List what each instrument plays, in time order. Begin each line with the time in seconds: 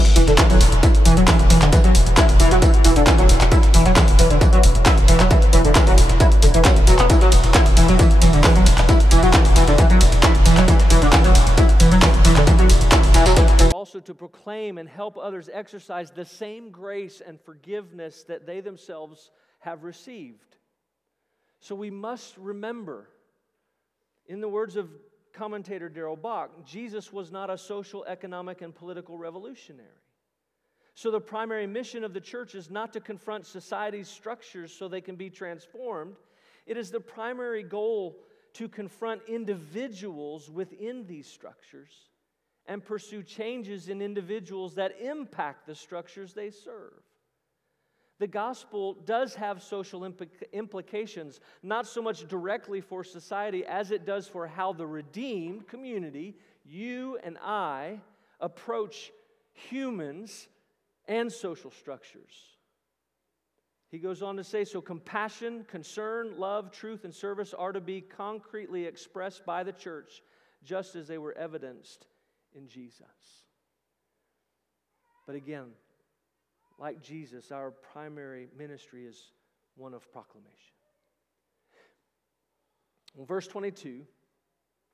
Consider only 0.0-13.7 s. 0.05 snare, closed hi-hat
0.15 sub bass E1, analog synth lead E3, open hi-hat, tambourine
0.27 sub bass E1, analog synth lead D3, snare, closed hi-hat
0.38 analog synth lead E3, kick, snare, clap, closed hi-hat, tambourine
0.50 sub bass E1, analog synth lead F#3, open hi-hat
0.60 sub bass E1, open hi-hat, tambourine
0.72 sub bass E1, closed hi-hat
0.83 analog synth lead E4, kick, closed hi-hat, tambourine
0.95 closed hi-hat
1.05 sub bass E1, analog synth lead E3, open hi-hat, tambourine
1.17 sub bass E1, analog synth lead F#3, closed hi-hat
1.28 analog synth lead E3, kick, snare, clap, closed hi-hat, open hi-hat
1.39 sub bass E1, closed hi-hat
1.50 sub bass E1, analog synth lead E3, snare, open hi-hat, tambourine
1.62 sub bass E1, analog synth lead D3, snare, clap, closed hi-hat
1.72 analog synth lead E3, kick, closed hi-hat, tambourine
1.84 analog synth lead F#3, closed hi-hat
1.95 sub bass E1, open hi-hat, tambourine
2.06 sub bass E1, closed hi-hat
2.17 analog synth lead E4, kick, snare, clap, closed hi-hat, tambourine
2.29 sub bass E1, open hi-hat
2.40 sub bass E1, analog synth lead E3, open hi-hat, tambourine
2.51 sub bass E1, analog synth lead F#3, snare, closed hi-hat
2.62 analog synth lead E3, kick, closed hi-hat, tambourine
2.74 closed hi-hat
2.84 sub bass E1, analog synth lead E3, snare, open hi-hat, tambourine
2.96 sub bass E1, analog synth lead D3, closed hi-hat
3.07 analog synth lead E3, kick, snare, clap, closed hi-hat, tambourine
3.18 sub bass E1, analog synth lead F#3, closed hi-hat
3.29 sub bass E1, open hi-hat, tambourine
3.41 sub bass E1, clap, closed hi-hat
3.51 analog synth lead E4, kick, closed hi-hat, tambourine
3.63 snare, closed hi-hat
3.74 sub bass E1, analog synth lead E3, open hi-hat, tambourine
3.86 sub bass E1, analog synth lead F#3, snare, closed hi-hat
3.96 analog synth lead E3, kick, snare, clap, closed hi-hat, tambourine
4.08 sub bass E1, open hi-hat
4.19 sub bass E1, analog synth lead E3, open hi-hat, tambourine
4.30 sub bass E1, analog synth lead D3, closed hi-hat
4.41 analog synth lead E3, kick, closed hi-hat, tambourine
4.53 analog synth lead F#3, closed hi-hat
4.63 sub bass E1, open hi-hat, tambourine
4.75 sub bass E1, closed hi-hat
4.86 analog synth lead E4, kick, snare, clap, closed hi-hat, open hi-hat
4.98 sub bass E1, closed hi-hat
5.08 sub bass E1, analog synth lead E3, snare, open hi-hat, tambourine
5.20 sub bass E1, analog synth lead F#3, snare, clap, closed hi-hat
5.31 analog synth lead E3, kick, closed hi-hat, tambourine
5.42 closed hi-hat
5.53 sub bass E1, analog synth lead E3, open hi-hat, tambourine
5.65 sub bass E1, analog synth lead D3, closed hi-hat
5.75 analog synth lead E3, kick, snare, clap, closed hi-hat, tambourine
5.87 sub bass E1, analog synth lead F#3, open hi-hat
5.98 sub bass E1, open hi-hat, tambourine
6.09 sub bass E1, snare, closed hi-hat
6.20 analog synth lead E4, kick, closed hi-hat, tambourine
6.32 closed hi-hat
6.42 sub bass E1, analog synth lead D3, snare, open hi-hat, tambourine
6.54 sub bass E1, analog synth lead E3, closed hi-hat
6.65 analog synth lead F#3, kick, snare, clap, closed hi-hat, tambourine
6.76 sub bass E1, closed hi-hat
6.87 sub bass E1, analog synth lead F#3, open hi-hat, tambourine
6.99 sub bass E1, analog synth lead B3, clap, closed hi-hat
7.10 analog synth lead E3, kick, closed hi-hat, ride, tambourine
7.21 analog synth lead F#3, snare, closed hi-hat
7.32 sub bass E1, open hi-hat, ride, tambourine
7.44 sub bass E1, snare, closed hi-hat
7.54 analog synth lead E4, kick, snare, clap, closed hi-hat, ride, tambourine
7.66 sub bass E1, open hi-hat
7.77 sub bass E1, analog synth lead E3, open hi-hat, ride, tambourine
7.88 sub bass E1, analog synth lead F#3, closed hi-hat
7.99 analog synth lead E3, kick, closed hi-hat, ride, tambourine
8.11 closed hi-hat
8.21 sub bass E1, analog synth lead E3, open hi-hat, ride, tambourine
8.33 sub bass E1, analog synth lead D3, closed hi-hat
8.44 analog synth lead E3, kick, snare, clap, closed hi-hat, open hi-hat, ride
8.55 sub bass E1, analog synth lead F#3, closed hi-hat
8.66 sub bass E1, snare, open hi-hat, ride, tambourine
8.78 sub bass E1, snare, clap, closed hi-hat
8.89 analog synth lead E4, kick, closed hi-hat, ride, tambourine
9.00 closed hi-hat
9.11 sub bass E1, analog synth lead E3, open hi-hat, ride, tambourine
9.23 sub bass E1, analog synth lead F#3, closed hi-hat
9.34 analog synth lead E3, kick, snare, clap, closed hi-hat, ride, tambourine
9.45 sub bass E1, open hi-hat
9.56 sub bass E1, analog synth lead E3, open hi-hat, ride, tambourine
9.67 sub bass E1, analog synth lead D3, snare, closed hi-hat
9.78 analog synth lead E3, kick, closed hi-hat, ride, tambourine
9.90 analog synth lead F#3, closed hi-hat
10.01 sub bass E1, snare, open hi-hat, ride, tambourine
10.12 sub bass E1, closed hi-hat
10.23 analog synth lead E4, kick, snare, clap, closed hi-hat, ride, tambourine
10.35 sub bass E1, closed hi-hat
10.45 sub bass E1, analog synth lead E3, open hi-hat, ride, tambourine
10.57 sub bass E1, analog synth lead F#3, clap, closed hi-hat
10.68 analog synth lead E3, kick, closed hi-hat, ride, tambourine
10.79 snare, closed hi-hat
10.90 sub bass E1, analog synth lead E3, open hi-hat, ride, tambourine
11.02 sub bass E1, analog synth lead D3, snare, closed hi-hat
11.13 analog synth lead E3, kick, snare, clap, closed hi-hat, ride, tambourine
11.24 sub bass E1, analog synth lead F#3, open hi-hat
11.35 sub bass E1, open hi-hat, ride, tambourine
11.47 sub bass E1, closed hi-hat
11.57 analog synth lead E4, kick, closed hi-hat, ride, tambourine
11.69 closed hi-hat
11.80 sub bass E1, analog synth lead E3, open hi-hat, ride, tambourine
11.91 sub bass E1, analog synth lead F#3, closed hi-hat
12.02 analog synth lead E3, kick, snare, clap, closed hi-hat, open hi-hat, ride
12.14 sub bass E1, closed hi-hat
12.25 sub bass E1, analog synth lead E3, snare, open hi-hat, ride, tambourine
12.36 sub bass E1, analog synth lead D3, snare, clap, closed hi-hat
12.47 analog synth lead E3, kick, closed hi-hat, ride, tambourine
12.59 analog synth lead F#3, closed hi-hat
12.70 sub bass E1, open hi-hat, ride, tambourine
12.81 sub bass E1, closed hi-hat
12.92 analog synth lead E4, kick, snare, clap, closed hi-hat, ride, tambourine
13.03 sub bass E1, open hi-hat
13.14 sub bass E1, analog synth lead E3, snare, open hi-hat, ride, tambourine
13.26 sub bass E1, analog synth lead F#3, snare, closed hi-hat, tambourine
13.36 analog synth lead E3, kick, snare, closed hi-hat, ride, tambourine
13.48 snare, closed hi-hat
13.59 sub bass E1, analog synth lead E3, snare, open hi-hat, ride, tambourine